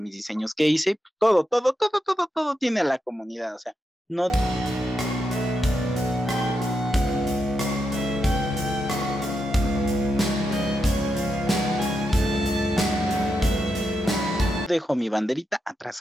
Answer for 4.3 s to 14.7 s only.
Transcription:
Already playing: F#5
4.33 B1 A4, kick, crash
4.66 closed hi-hat
4.98 B2, cross-stick, closed hi-hat
5.30 F#3 A4 E5, closed hi-hat
5.63 B2 B4 D5, kick, closed hi-hat
5.96 F#3 A4 F#5, closed hi-hat
6.27 A3 G5, cross-stick, closed hi-hat
6.59 B2 F#5, closed hi-hat
6.92 C#2 B4, kick, closed hi-hat
7.27 closed hi-hat
7.59 C#3, cross-stick, closed hi-hat
7.91 E3 A4 E5, closed hi-hat
8.23 C#3 B4 G5, kick, closed hi-hat
8.56 E3 A4 G5, closed hi-hat
8.89 B3 F#5, cross-stick, closed hi-hat
9.22 C#3 F5, closed hi-hat
9.53 C#2 C#4 G#4 B4 G#5, kick, closed hi-hat
9.87 closed hi-hat
10.19 C#3, snare, closed hi-hat
10.51 F3 B4 D#5, closed hi-hat
10.83 C#3 C#5, kick, closed hi-hat
11.14 F3 B4 F5, closed hi-hat
11.47 G#3 F#5, snare, closed hi-hat
11.78 C#3 G#5, closed hi-hat
12.12 C#2 F#2 F#4 A4 E5 A5, kick, closed hi-hat
12.46 closed hi-hat
12.77 F#3 F#5, snare, closed hi-hat
13.09 A3 A4, closed hi-hat
13.41 F#3 B4 E5, kick, closed hi-hat
13.74 A3 A4, closed hi-hat
14.06 C#4 B5, snare, closed hi-hat
14.40 F#3 A5, kick, closed hi-hat

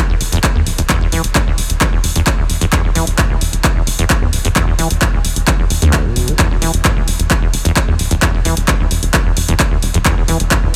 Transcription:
0.09 E1 E2
0.21 E1, open hi-hat
0.32 E1 E2, closed hi-hat
0.44 kick, clap, closed hi-hat
0.55 D2 E2
0.66 D1, open hi-hat
0.78 D1 E2, closed hi-hat
0.89 E2, kick, clap, closed hi-hat
1.01 E1 E2
1.12 E1 E3, open hi-hat
1.24 E1, closed hi-hat
1.35 G2, kick, clap, closed hi-hat
1.47 E1 D2
1.58 E1, open hi-hat
1.70 E1, closed hi-hat
1.81 E3, kick, clap, closed hi-hat
1.93 E1 E2
2.04 E1, open hi-hat
2.16 E1 E2, closed hi-hat
2.27 kick, clap, closed hi-hat
2.38 E1 D2
2.50 E1, open hi-hat
2.61 D1 E2, closed hi-hat
2.72 E2, kick, clap, closed hi-hat
2.84 E1 E2
2.95 E1 E3, open hi-hat
3.07 E1, closed hi-hat
3.18 G2, kick, clap, closed hi-hat
3.30 E1 D2
3.41 E1, open hi-hat
3.53 E1, closed hi-hat
3.64 E3, kick, clap, closed hi-hat
3.76 E1 E2
3.87 E1, open hi-hat
3.99 E1 E2, closed hi-hat
4.10 kick, clap, closed hi-hat
4.22 D2 E2
4.33 D1, open hi-hat
4.45 D1 E2, closed hi-hat
4.56 E2, kick, clap, closed hi-hat
4.67 E1 E2
4.79 E1 E3, open hi-hat
4.91 E1, closed hi-hat
5.02 G2, kick, clap, closed hi-hat
5.13 E1 D2
5.25 E1, open hi-hat
5.36 E1, closed hi-hat
5.47 E3, kick, clap, closed hi-hat
5.59 E1 E2
5.70 E1, open hi-hat
5.82 D2 E2, closed hi-hat
5.93 kick, clap, closed hi-hat
6.05 F1 B2
6.16 E1, open hi-hat
6.28 E1 E3, closed hi-hat
6.39 E2, kick, clap, closed hi-hat
6.51 E1 E2
6.62 E1 E3, open hi-hat
6.74 E1, closed hi-hat
6.85 G2, kick, clap, closed hi-hat
6.96 E1 D2
7.08 E1, open hi-hat
7.19 E1, closed hi-hat
7.30 E3, kick, clap, closed hi-hat
7.42 E1 E2
7.54 E1, open hi-hat
7.65 E1 E2, closed hi-hat
7.76 kick, clap, closed hi-hat
7.88 D2 E2
7.99 D1, open hi-hat
8.11 D1 E2, closed hi-hat
8.22 E2, kick, clap, closed hi-hat
8.34 E1 E2
8.45 E1 E3, open hi-hat
8.57 E1, closed hi-hat
8.68 G2, kick, clap, closed hi-hat
8.80 E1 D2
8.91 E1, open hi-hat
9.03 E1, closed hi-hat
9.14 E3, kick, clap, closed hi-hat
9.26 E1 E2
9.37 E1, open hi-hat
9.48 E1 E2, closed hi-hat
9.60 kick, clap, closed hi-hat
9.71 E1 D2
9.82 E1, open hi-hat
9.94 D1 E2, closed hi-hat
10.05 E2, kick, clap, closed hi-hat, riser
10.17 E1 E2
10.28 E1 E3, open hi-hat
10.40 E1, closed hi-hat
10.51 G2, kick, clap, closed hi-hat
10.63 E1 D2

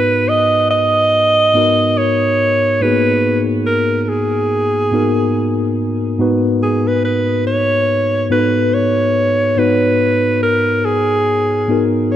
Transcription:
Already playing: G#2 B3 D#4 F#4 A#4 B4
0.29 D#5
0.71 D#5
1.54 G#2 B3 D#4 F#4 A#4
1.98 C#5
2.81 G#2 A#3 D#4 F#4 G#4 B4
2.88 B3
3.66 A#4
4.03 A#4
4.09 G#4
4.92 G#2 B3 D#4 F#4 A#4
6.18 G#2 B3 D#4 F#4 B4
6.63 G#4
6.87 B4
7.05 B4
7.47 C#5
8.30 G#2 B3 D#4 F#4 A4 B4
8.39 B4
8.74 C#5
9.57 G#2 B3 D#4 F#4 B4 C#5
10.43 A#4
10.85 G#4
11.68 G#2 B3 D#4 F#4 A#4
12.12 C#5

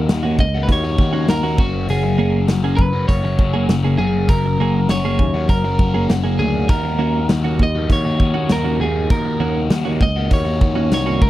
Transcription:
Already playing: F#4
0.08 D#2 D#3 A#3 D#4 F#4, muted clean electric guitar stroke, snare, open hi-hat
0.24 A#3 C#4 D#4 F#4
0.39 C#2 D#5, muted overdriven electric guitar stroke, kick
0.55 A#3 D#4 F#4
0.63 B4
0.68 D#2, muted clean electric guitar stroke, kick, open hi-hat
0.72 C#5
0.83 A#3 D#4 F#4, muted clean electric guitar stroke
0.98 D#2 D#3 A#3 D#4 F#4, kick
1.13 A#3 C#4 D#4 F#4
1.28 D#2 D#3 A#3 D#4 F#4 A#4, snare, open hi-hat
1.43 A#3 C#4 D#4 F#4
1.58 F#1 F#2 C#3 F#3 A#3 C#4 F#4, kick
1.88 F#1 F#2 C#3 F#3 A#3 C#4 F#4 G#4, open hi-hat
2.03 muted clean electric guitar stroke
2.17 F#3 A#3 C#4 F#4 G#4
2.48 F#1 F#2 C#3 F#3 A#3 C#4 F#4, muted clean electric guitar stroke, snare, open hi-hat
2.63 F#3 A#3 C#4 F#4 G#4
2.77 F#1 B4, muted overdriven electric guitar stroke, kick
2.93 F#3 A#3 C#4 F#4
3.08 F#1 C#5, muted clean electric guitar stroke, kick, open hi-hat
3.23 F#3 A#3 C#4 F#4, muted clean electric guitar stroke
3.38 F#3 A#3 C#4 F#4, kick
3.54 F#3 A#3 C#4 F#4 G#4
3.68 F#1 F#2 C#3 F#3 A#3 C#4 F#4, snare, open hi-hat
3.83 F#3 A#3 C#4 F#4 G#4
3.98 F#1 F#3 A#3 C#4 F#4 G#4
4.28 F#1 F#2 C#3 F#3 A#3 C#4 F#4 A#4, kick, open hi-hat
4.46 muted clean electric guitar stroke
4.58 F#1 F#3 A#3 C#4 F#4 G#4
4.88 F#1 F#2 C#3 F#3 A#3 C#4 F#4 C#5, muted clean electric guitar stroke, snare, open hi-hat
5.04 F#3 A#3 C#4 F#4 G#4
5.19 D#2, muted overdriven electric guitar stroke, kick
5.34 F#3 A#3 C#4 F#4
5.49 F#1 A#4, muted clean electric guitar stroke, kick, open hi-hat
5.64 F#3 A#3 C#4 F#4, muted clean electric guitar stroke
5.79 F#1 F#3 A#3 C#4 F#4, kick
5.94 F#3 A#3 C#4 F#4 G#4
6.08 F#1 F#2 C#3 F#3 A#3 C#4 F#4, snare, open hi-hat
6.23 F#3 A#3 C#4 F#4 G#4
6.39 D2 F#3 A#3 C#4 F#4 G#4
6.69 D#2 D#3 A#3 D#4 F#4 A#4, kick, open hi-hat
6.84 muted clean electric guitar stroke
6.99 D#3 A#3 C#4 D#4 F#4
7.29 D#2 D#3 A#3 D#4 F#4, muted clean electric guitar stroke, snare, open hi-hat
7.44 A#3 C#4 D#4 F#4
7.59 D#2 D#5, muted overdriven electric guitar stroke, kick
7.75 A#3 D#4 F#4
7.89 D#2 C#5, muted clean electric guitar stroke, kick, open hi-hat
8.05 A#3 D#4 F#4, muted clean electric guitar stroke
8.20 D#3 A#3 D#4 F#4, kick
8.34 A#3 C#4 D#4 F#4
8.49 D#2 D#3 A#3 D#4 F#4 A#4, snare, open hi-hat
8.64 C#4 D#4 F#4
8.69 A#3
8.80 D#2 D#3 A#3 D#4 F#4 G#4
9.10 D#2 D#3 A#3 D#4 F#4 A#4, kick, open hi-hat
9.25 muted clean electric guitar stroke
9.40 D#2 D#3 A#3 C#4 D#4 F#4
9.70 D#2 D#3 A#3 D#4 F#4, muted clean electric guitar stroke, snare, open hi-hat
9.86 A#3 C#4 D#4 F#4
10.01 C#2 D#5, muted overdriven electric guitar stroke, kick
10.16 A#3 D#4 F#4
10.31 D#2 C#5, muted clean electric guitar stroke, kick, open hi-hat
10.45 A#3 D#4 F#4, muted clean electric guitar stroke
10.60 D#2 D#3 A#3 D#4 F#4, kick
10.76 A#3 C#4 D#4 F#4
10.90 C2 D#3 A#3 D#4 F#4, snare, open hi-hat
10.94 C#5
11.05 A#3 C#4 D#4 F#4
11.21 C#2 C#3 F3 G#3 C#4 F4 A#4, kick

